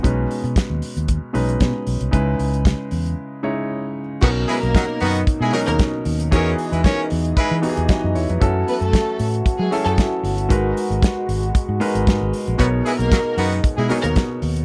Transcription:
<<
  \new Staff \with { instrumentName = "Horn section" } { \time 4/4 \key b \major \tempo 4 = 115 r1 | r1 | <dis b fis'>16 r16 <gis e' gis'>16 r16 <fis dis' ais'>16 r16 <dis b fis'>8 r16 <gis e' gis'>16 <fis dis' ais'>16 r4 r16 | <cis' ais' cis''>8 r16 <gis e' b'>16 <cis' ais' cis''>8 r8 <gis e' b'>8 r4. |
r1 | r1 | <dis b fis'>16 r16 <gis e' gis'>16 r16 <fis dis' ais'>16 r16 <dis b fis'>8 r16 <gis e' gis'>16 <fis dis' ais'>16 r4 r16 | }
  \new Staff \with { instrumentName = "String section" } { \time 4/4 \key b \major r1 | r1 | r8 <b b'>16 <ais ais'>8. r8. <gis gis'>16 r16 <ais ais'>16 r4 | r1 |
r8 <b b'>16 <a a'>8. r8. <gis gis'>16 r16 <a a'>16 r4 | r1 | r8 <b b'>16 <ais ais'>8. r8. <gis gis'>16 r16 <ais ais'>16 r4 | }
  \new Staff \with { instrumentName = "Grand piano" } { \time 4/4 \key b \major << { r1 | r1 | r1 | r2. <fis' dis''>8 <e' cis''>16 <dis' b'>16~ |
<dis' b'>16 r2. r8. | r1 | r1 | } \\ { <b, gis cis' dis' b'>4. r4 <b, gis cis' dis' b'>4 r8 | <cis gis dis' e' b'>4. r4 <cis gis dis' e' cis''>4 r8 | <b, fis cis' dis' ais'>4. r4 <b, fis cis' dis' ais'>4 r8 | <e b dis' fis' gis'>4. r4 <e b dis' fis' g' gis'>4 r8 |
<fis cis' e' fis' a'>4. r4 <fis cis' e' gis' a'>4 r8 | <gis dis' fis' ais' b'>4. r4 <gis dis' fis' ais' b'>4 r8 | <b, b dis' ais' cis''>4. r4 <b, b dis' ais' cis''>4 r8 | } >> }
  \new Staff \with { instrumentName = "French horn section" } { \clef bass \time 4/4 \key b \major << { r1 | r1 | dis'1 | e1 |
fis'1~ | fis'1 | dis'1 | } \\ { r1 | r1 | <b, ais>1 | <gis dis'>1 |
<e a>1 | <b, gis>1~ | <b, gis>1 | } >> }
  \new Staff \with { instrumentName = "Fingered electric bass" } { \clef bass \time 4/4 \key b \major b,,8 r16 b,16 r16 dis,16 r16 dis,8 r16 b,,8 b,16 r16 b,,16 c,16 | cis,8 cis,8. r16 e,8 r2 | b,,8 r16 b,,16 r8 fis,8 r16 b,16 r16 dis,16 r8 dis,8 | e,8 r16 e,16 r8 e,8 r16 e16 r16 e,16 r16 fis,16 e,16 eis,16 |
fis,8 r16 fis,16 r8 a,8 r16 fis16 r16 fis,16 r8 g,,8 | gis,,8 r16 gis,,16 r8 gis,,8 r16 gis,16 r16 gis,,16 gis,16 gis,,16 r16 ais,,16 | b,,8 r16 b,,16 r8 fis,8 r16 b,16 r16 dis,16 r8 dis,8 | }
  \new DrumStaff \with { instrumentName = "Drums" } \drummode { \time 4/4 <hh bd>8 hho16 hh16 <hh bd sn>8 hho16 hh16 <hh bd>8 hho16 hh16 <hh bd sn>8 hho16 hh16 | <hh bd>8 hho16 hh16 <hh bd sn>8 hho16 hh16 r4 r4 | <cymc bd>8 hho16 hh16 <hh bd sn>8 hho16 hh16 <hh bd>8 hho16 hh16 <hh bd sn>8 hho16 hh16 | <hh bd>8 hho16 hh16 <hh bd sn>8 hho16 hh16 <hh bd>8 hho16 hh16 <hh bd sn>8 hho16 hh16 |
<hh bd>8 hho16 hh16 <hh bd sn>8 hho16 hh16 <hh bd>8 hho16 hh16 <hh bd sn>8 hho16 hh16 | <hh bd>8 hho16 hh16 <hh bd sn>8 hho16 hh16 <hh bd>8 hho16 hh16 <hh bd sn>8 hho16 hh16 | <hh bd>8 hho16 hh16 <hh bd sn>8 hho16 hh16 <hh bd>8 hho16 hh16 <hh bd sn>8 hho16 hh16 | }
>>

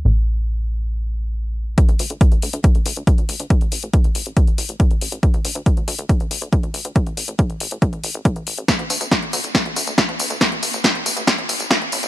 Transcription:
<<
  \new Staff \with { instrumentName = "Analog synth bass" } { \clef bass \time 4/4 \key a \phrygian \tempo 4 = 139 a,,1 | r16 d,16 d,16 d,16 r16 d,16 d,16 d,16 r16 d,16 d,16 d,16 r16 d,16 d,16 d,16 | r16 a,,16 a,,16 a,,16 r16 a,,16 a,,16 a,,16 r16 a,,16 a,,16 a,,16 r16 a,,16 a,,16 a,,16 | r16 d,16 d,16 d,16 r16 d,16 d,16 d,16 r16 d,16 d,16 d,16 r16 d,16 d,16 d,16 |
r16 a,,16 a,,16 a,,16 r16 a,,16 a,,16 a,,16 r16 a,,16 a,,16 a,,16 r16 a,,16 a,,16 a,,16 | r16 d,16 d,16 d,16 r16 d,16 d,16 d,16 r16 d,16 d,16 d,16 r16 d,16 d,16 d,16 | r16 a,,16 a,,16 a,,16 r16 a,,16 a,,16 a,,16 r16 a,,16 a,,16 a,,16 r16 a,,16 a,,16 a,,16 | }
  \new DrumStaff \with { instrumentName = "Drums" } \drummode { \time 4/4 r4 r4 r4 r4 | <hh bd>16 hh16 hho16 hh16 <hh bd>16 hh16 hho16 hh16 <hh bd>16 hh16 hho16 hh16 <hh bd>16 hh16 hho16 hh16 | <hh bd>16 hh16 hho16 hh16 <hh bd>16 hh16 hho16 hh16 <hh bd>16 hh16 hho16 hh16 <hh bd>16 hh16 hho16 hh16 | <hh bd>16 hh16 hho16 hh16 <hh bd>16 hh16 hho16 hh16 <hh bd>16 hh16 hho16 hh16 <hh bd>16 hh16 hho16 hh16 |
<hh bd>16 hh16 hho16 hh16 <hh bd>16 hh16 hho16 hh16 <hh bd>16 hh16 hho16 hh16 <hh bd>16 hh16 hho16 hh16 | <hh bd sn tamb>16 hh16 <hho tamb>16 <hh tamb>16 <hh bd sn tamb>16 hh16 <hho tamb>16 <hh tamb>16 <hh bd sn tamb>16 hh16 <hho tamb>16 <hh tamb>16 <hh bd sn tamb>16 hh16 <hho tamb>16 <hh tamb>16 | <hh bd sn tamb>16 hh16 <hho tamb>16 <hh tamb>16 <hh bd sn>16 hh16 <hho tamb>16 <hh tamb>16 <hh bd sn tamb>16 hh16 <hho tamb>16 <hh tamb>16 <hh bd sn tamb>16 hh16 <hho tamb>16 <hh tamb>16 | }
>>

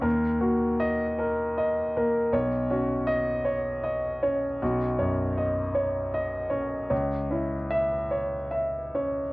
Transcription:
<<
  \new Staff \with { instrumentName = "Grand piano" } { \time 6/8 \key b \major \tempo 4. = 52 << { r4 dis''4 r4 | r4 dis''4 r4 | r2. | r4 e''4 r4 | } \\ { ais'8 fis'4 ais'8 dis''8 ais'8 | cis''8 fis'4 cis''8 dis''8 cis''8 | fis'8 cis''8 dis''8 cis''8 dis''8 cis''8 | cis''8 e'4 cis''8 e''8 cis''8 | } >> }
  \new Staff \with { instrumentName = "Grand piano" } { \time 6/8 \key b \major dis,8 ais4 r4 ais8 | b,,8 cis'4 r4 cis'8 | b,,8 fis,4 r4 cis'8 | cis,8 cis'4 r4 cis'8 | }
>>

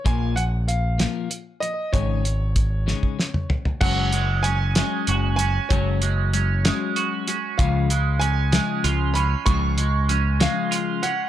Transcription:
<<
  \new Staff \with { instrumentName = "Upright piano" } { \time 6/8 \key ges \lydian \tempo 4. = 64 aes''8 ges''8 f''4 r8 ees''8 | des''2~ des''8 r8 | ges''4 aes''4. aes''8 | des''2 r4 |
f''4 aes''4. ces'''8 | des'''4. f''4 ges''8 | }
  \new Staff \with { instrumentName = "Overdriven electric guitar" } { \time 6/8 \key ges \lydian r2. | r2. | ges8 aes8 des'8 aes8 ges'8 des'8 | ges8 aes8 des'8 aes8 ges'8 des'8 |
des8 aes8 des'8 aes8 f'8 des'8 | des8 aes8 des'8 aes8 f'8 des'8 | }
  \new Staff \with { instrumentName = "Clean electric guitar" } { \clef bass \time 6/8 \key ges \lydian <bes, f bes>8 f8 r8 <bes, f bes>8 <bes, f>8 <bes, f>8 | <aes, des aes>8 <aes, des>8 r8 <aes, des aes>8 <aes, des>8 <aes, des>8 | <ges aes des'>8 <ges aes>8 <ges aes>8 <ges aes des'>4 <ges aes>8 | <ges aes des'>8 <ges aes>8 <ges aes>8 <ges aes des'>4 <ges aes>8 |
<des f aes>8 <des f>8 <des f>8 <des f aes>4 <des f>8 | <des f aes>8 <des f>8 <des f>8 <des f aes>4 <des f>8 | }
  \new Staff \with { instrumentName = "Picked electric bass" } { \clef bass \time 6/8 \key ges \lydian bes,,2 r4 | aes,,2 r4 | ges,,2 ges,,4 | ges,,2 r4 |
des,2 des,4 | des,2 r4 | }
  \new DrumStaff \with { instrumentName = "Drums" } \drummode { \time 6/8 <hh bd>8 hh8 hh8 <hh sn>8 hh8 hh8 | <hh bd>8 hh8 <hh bd>8 sn16 bd16 sn16 toml16 tomfh16 tomfh16 | <cymc bd>8 hh8 hh8 <hh sn>8 hh8 hh8 | <hh bd>8 hh8 hh8 <hh sn>8 hh8 hh8 |
<hh bd>8 hh8 hh8 <hh sn>8 hh8 hh8 | <hh bd>8 hh8 hh8 <hh sn>8 hh8 hh8 | }
>>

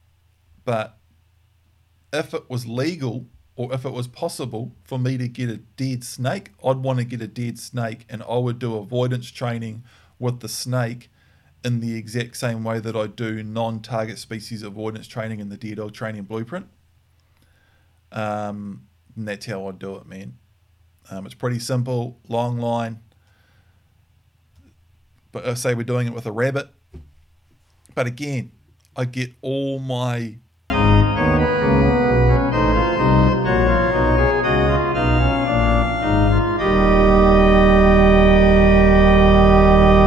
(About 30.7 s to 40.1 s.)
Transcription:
<<
  \new Staff \with { instrumentName = "Pipe organ" } { \time 3/4 \key aes \dorian \tempo 4 = 58 << { ees''8 des''16 ces''4~ ces''16 c''4 | des''4 ees''8 f''4. | <ees g ees''>2. | } \\ { ees'8 ces'8 bes16 ces'8 des'16 ees'16 f'16 ees'8 | ges'16 f'16 ees'16 aes'16 ges'16 f'16 ees'16 des'16 d'8 ees'16 f'16 | g'2. | } >> }
  \new Staff \with { instrumentName = "Pipe organ" } { \clef bass \time 3/4 \key aes \dorian <aes,, aes,>8 <ees, ees>8 <des, des>8 <ces, ces>8 <a,, a,>8 <c, c>8 | <bes,, bes,>8 <ces, ces>8 <des, des>8 <ces, ces>8 <bes,, bes,>8 <aes,, aes,>8 | <ees,, ees,>2. | }
>>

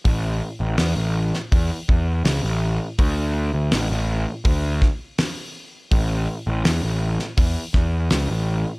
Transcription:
<<
  \new Staff \with { instrumentName = "Picked electric bass" } { \clef bass \time 4/4 \key a \major \tempo 4 = 82 a,,8 r16 a,,16 e,16 a,,8 r16 e,16 r16 e,8 cis,16 a,,8 r16 | d,8. d,16 a,,16 a,,8 r16 d,8 r4. | a,,8 r16 a,,16 e,16 a,,8 r16 e,16 r16 e,8 cis,16 a,,8 r16 | }
  \new DrumStaff \with { instrumentName = "Drums" } \drummode { \time 4/4 <hho bd>4 <hho sn>8. sn16 <hho bd>8 bd8 <hho sn>4 | <hho bd>4 <hho sn>4 <hho bd>8 <bd sn>8 <hho sn>4 | <hho bd>4 <hho sn>8. sn16 <hho bd>8 <bd sn>8 <hho sn>4 | }
>>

